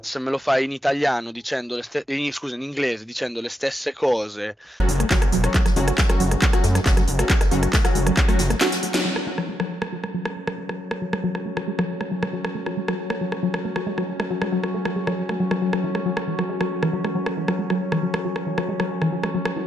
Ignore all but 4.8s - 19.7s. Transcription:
4.89 F#1, closed hi-hat, open hi-hat
5.00 A3, cross-stick, closed hi-hat
5.11 F#1 F#3 C#4 F#4, kick, snare, clap, closed hi-hat
5.21 G#3, cross-stick, closed hi-hat
5.32 E1 F#3, closed hi-hat, open hi-hat
5.44 F#3 C#4 F#4, cross-stick, closed hi-hat
5.54 A3, kick, clap, closed hi-hat
5.66 F#3, cross-stick, snare, closed hi-hat
5.76 F#1 F#3 G#3 C#4 F#4, closed hi-hat, open hi-hat
5.88 F#3, cross-stick, closed hi-hat
5.98 kick, snare, clap, closed hi-hat
6.10 F#3 A3 C#4 F#4, cross-stick, closed hi-hat
6.20 F#1 F#3, closed hi-hat, open hi-hat
6.31 G#3, cross-stick, closed hi-hat
6.42 F#3, kick, clap, closed hi-hat
6.53 F#3 C#4 F#4, cross-stick, closed hi-hat
6.64 F#2 A3, snare, closed hi-hat, open hi-hat
6.75 F#3, cross-stick, snare, closed hi-hat
6.86 F#1 F#3 G#3 C#4 F#4, kick, snare, clap, closed hi-hat
6.97 F#3, cross-stick, snare, closed hi-hat
7.07 F#1, closed hi-hat, open hi-hat
7.19 F#3 A3 C#4 F#4, cross-stick, closed hi-hat
7.29 F#3, kick, clap, closed hi-hat
7.41 G#3, cross-stick, snare, closed hi-hat
7.51 F#1 F#3 C#4 F#4, closed hi-hat, open hi-hat
7.63 cross-stick, closed hi-hat
7.73 A3, kick, snare, clap, closed hi-hat
7.85 F#3 C#4 F#4, cross-stick, snare, closed hi-hat
7.95 F#1 G#3, closed hi-hat, open hi-hat
8.07 F#3, cross-stick, closed hi-hat
8.17 kick, clap, closed hi-hat
8.28 F#3 A3 C#4 F#4, cross-stick, open hi-hat
8.39 F#1 F#3, snare, closed hi-hat, open hi-hat
8.50 A3, cross-stick, snare, closed hi-hat
8.61 F#3 C#4 F#4, snare, clap, closed hi-hat
8.72 snare, closed hi-hat
8.83 F#3, snare, open hi-hat
8.94 F#3 C#4 F#4, snare, closed hi-hat
9.05 F#3 C#4
9.16 cross-stick
9.27 A3
9.38 F#3, cross-stick
9.49 G#3
9.60 F#3, cross-stick
9.82 A3, cross-stick
9.92 F#3
10.04 G#3, cross-stick
10.14 F#3
10.25 cross-stick
10.36 A3
10.47 F#3, cross-stick
10.58 G#3
10.69 F#3, cross-stick
10.91 A3, cross-stick
11.02 F#3
11.13 G#3, cross-stick
11.24 F#3
11.35 cross-stick
11.46 A3
11.57 F#3, cross-stick
11.68 G#3
11.79 F#3, cross-stick
12.01 A3, cross-stick
12.11 F#3
12.23 G#3, cross-stick
12.33 F#3
12.45 cross-stick
12.55 A3
12.66 F#3, cross-stick
12.77 G#3
12.88 F#3, cross-stick
13.10 A3, cross-stick
13.21 F#3
13.32 G#3, cross-stick
13.43 F#3
13.54 cross-stick
13.65 A3
13.76 F#3, cross-stick
13.87 G#3
13.98 F#3, cross-stick
14.20 A3, cross-stick
14.30 F#3
14.42 G#3, cross-stick
14.52 F#3
14.64 cross-stick
14.74 A3
14.85 F#3, cross-stick
14.96 G#3
15.07 F#3, cross-stick
15.29 A3, cross-stick
15.40 F#3
15.51 F#3, cross-stick
15.62 F#3
15.73 F#3, cross-stick
15.84 E3
15.95 G#3, cross-stick
16.06 F#3
16.17 cross-stick
16.27 E3
16.39 F#3, cross-stick
16.49 G#3
16.61 F#3, cross-stick
16.83 E3, cross-stick
16.93 F#3
17.04 G#3, cross-stick
17.15 F#3
17.26 cross-stick
17.37 E3
17.48 F#3, cross-stick
17.59 G#3
17.70 F#3, cross-stick
17.92 E3, cross-stick
18.03 F#3
18.14 G#3, cross-stick
18.25 F#3
18.36 cross-stick
18.47 E3
18.58 F#3, cross-stick
18.69 G#3
18.80 F#3, cross-stick
19.02 E3, cross-stick
19.12 F#3
19.24 G#3, cross-stick
19.34 F#3
19.45 cross-stick
19.56 E3

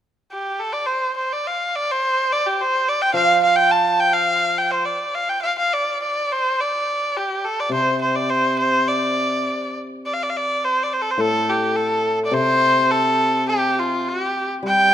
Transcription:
0.32 G4
0.59 A4
0.73 D5
0.86 C5
1.17 C5
1.32 D5
1.47 F5
1.75 D5
1.91 C5
2.32 D5
2.46 G4
2.61 C5
2.88 D5
3.01 G5
3.14 F3 F5
3.44 F5
3.56 G5
3.71 A5
4.00 G5
4.13 F5
4.58 G5
4.71 C5
4.85 D5
5.15 F5
5.29 G5
5.42 F5
5.58 F5
5.73 D5
6.03 D5
6.32 C5
6.60 D5
7.17 G4
7.45 A4
7.60 D5
7.69 C3
7.74 C5
8.02 C5
8.15 D5
8.30 C5
8.59 C5
8.88 D5
10.06 D5
10.14 F5
10.23 D5
10.30 F5
10.37 D5
10.64 C5
10.83 D5
10.93 C5
11.02 A4
11.11 C5
11.17 A2 A4
11.49 G4
11.76 A4
12.25 D5
12.31 C3 C5
12.91 A4
13.49 G4
13.79 F4
14.08 G4
14.63 G3
14.67 G5

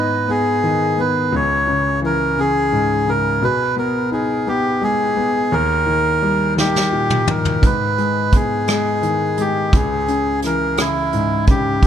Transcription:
Already playing: G#2 B3 D#4 B4
0.28 B3 G#4
0.64 D#3
0.98 B3 B4
1.32 C#2 C#5
1.67 C#3
2.02 E3 A#4
2.37 C#3 G#4
2.72 G#2
3.06 C#3 A#4
3.42 B2 B4
3.76 B3 A#4
4.11 D#4 G#4
4.47 B3 G4
4.82 G#3 G#4
5.17 B3
5.52 D#2 A#4
5.86 D#3
6.22 G3
6.57 D#3 G4, snare
6.76 snare
6.92 A#2
7.10 mid tom
7.27 D#3 A#4, mid tom
7.45 floor tom
7.62 G#2 B4, kick, closed hi-hat
7.98 G#3, closed hi-hat
8.32 B3 G#4, kick, closed hi-hat
8.68 G#3, cross-stick, closed hi-hat
9.02 D#3, closed hi-hat
9.37 G#3 G4, closed hi-hat
9.73 C#2 G#4, kick, closed hi-hat
10.08 C#3, closed hi-hat
10.42 E3 A#4, cross-stick, closed hi-hat
10.77 C#3 E4, cross-stick, closed hi-hat
11.13 G#2, closed hi-hat
11.47 C#3 G4, kick, closed hi-hat
11.82 kick, closed hi-hat

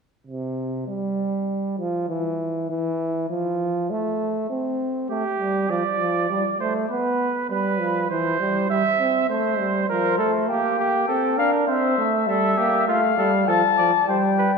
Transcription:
0.27 C3
0.88 G3
1.78 F3
2.09 E3
2.70 E3
3.30 F3
3.90 A3
4.50 C4
5.10 A3 G4
5.39 G3
5.69 F3 D5
5.99 F3
6.29 G3
6.60 A3 C5
6.89 B3 B4
7.50 G3 B4
7.80 F3
8.10 E3 C5
8.40 G3
8.70 G3 E5
8.99 C4
9.29 A3 C5
9.59 G3
9.89 F3 A#4 C5
10.18 A3 A4
10.49 A#3 G4 G5
10.79 G4
11.08 C4 A4
11.38 D4 A#4 F5
11.67 C4 C5 E5
11.98 A3
12.27 G3 A4 E5
12.57 A#3 G4
12.88 A3 F4 F5
13.17 G3 A4
13.48 F3 A4 A5
13.78 F3 D5
14.08 G3 C5 G5
14.38 B4

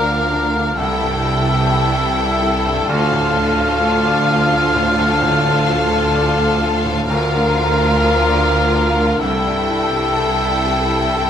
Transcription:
Already playing: D2 D3 F3 D4 F4 A#4 D5 F5 A#5
0.09 F4
0.31 D4
0.55 D3
0.78 C2 E3 E4 A4 E5 G5 A5
1.01 G2
1.25 E4
1.48 G4
1.71 A4
1.95 E5
2.18 G4
2.42 E4
2.65 G2
2.88 D2 F3 F4 F5
3.12 A2
3.36 D4
3.59 F4
3.82 A4
4.05 D5
4.29 F4
4.51 D4
4.75 A2
4.96 D2 A4 A5
5.22 A2
5.45 D4
5.68 F4
5.91 A4
6.15 D5
6.38 F4
6.61 D4
6.85 A2
7.07 D2 F3 F4 A#4 F5 A#5
7.33 D3
7.57 D4
7.81 F4
8.04 A#4
8.28 D5
8.52 F4
8.74 D4
9.00 D3
9.20 C2 E3 E4 A4 E5 G5 A5
9.46 G2
9.71 E4
9.94 G4
10.18 A4
10.42 E5
10.66 G4
10.90 E4
11.15 G2

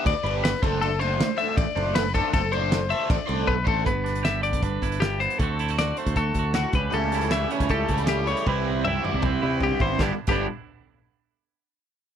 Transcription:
Already playing: B3 D4 G4 B4
0.06 D2 D5, kick, crash
0.24 G1 B3 D4 G4 B4, crash
0.44 B4, snare, crash
0.55 snare
0.62 F#1 A3 D4 A4 C5, kick, crash
0.81 A4, crash
1.00 A3 D4 A4 C5, crash
1.20 snare, crash
1.37 A3 D4 A4 C5 E5, crash
1.57 A1 D5, kick, crash
1.76 F#1 A3 D4 A4 C5, crash
1.95 B4, snare, crash
2.06 snare
2.14 A3 D4 A4 C5, kick, crash
2.33 F#1 A4, kick, crash
2.52 A3 D4 A4 C5, crash
2.72 snare, crash
2.90 A3 D4 A4 C5 E5, crash
3.10 A1 D5, kick, crash
3.27 C2 A3 D4 A4 C5, crash
3.47 B1 B4, kick
3.65 A1 A3 D4 A4 C5, kick
3.85 G1 G2 B3 B4, kick, closed hi-hat
4.04 D4, snare, closed hi-hat
4.15 closed hi-hat
4.23 G4 E5, snare, closed hi-hat
4.41 D3 D5, closed hi-hat
4.53 B1, kick, closed hi-hat
4.62 G1 D4 B4, kick, closed hi-hat
4.82 G1 E4, kick, closed hi-hat
4.92 closed hi-hat
5.00 G2 G4, snare, closed hi-hat
5.20 B3 C5, closed hi-hat
5.30 closed hi-hat
5.38 D2 D3 A3 C4 A4, kick, closed hi-hat
5.43 F#4
5.59 E4, closed hi-hat
5.68 F#4, closed hi-hat
5.78 F#4 D5, snare, closed hi-hat
5.97 A3 C5, closed hi-hat
6.06 D2, kick, closed hi-hat
6.16 D2 F#4 A4, kick, closed hi-hat
6.34 D2, kick, closed hi-hat
6.39 F#4
6.54 A2 F#4, snare, closed hi-hat
6.73 C#2 C#3 G3 B4, kick, closed hi-hat
6.91 C#2 C#3 G3 A3 C#4 E4 A4, closed hi-hat
7.12 E4, snare, closed hi-hat
7.21 closed hi-hat
7.30 C#3 E3 G3 A3 E4 E5, snare, closed hi-hat
7.48 G3 A3 C#4 E4 C#5, closed hi-hat
7.60 C#2, kick, closed hi-hat
7.69 C#2 G4 A4, kick, closed hi-hat
7.88 C#2 C#3 G3 A3 E4, kick, closed hi-hat
7.98 closed hi-hat
8.07 G3 G4, snare, closed hi-hat
8.26 C#3 G3 A3 E4 C#5, closed hi-hat
8.30 G3
8.37 closed hi-hat
8.46 C2 C3 E3 G3 C4 E4 B4, kick
8.67 C4
8.84 C3 G3 C4 E4 E5, mid tom
9.03 E3 G3 C4 E4 D5, mid tom
9.14 C2
9.22 C2 C4 B4, kick, mid tom
9.42 C3 G3 C4 E4
9.60 G2 G4, floor tom
9.79 G#1 G3 B3 C4 E4 C5, kick
9.99 G1 G2 D3 G3 B3 D4 G4, kick, snare
10.03 E4
10.27 G1 G2 D3 G3 B3 D4 G4, kick, crash
10.31 B3 D4 E4

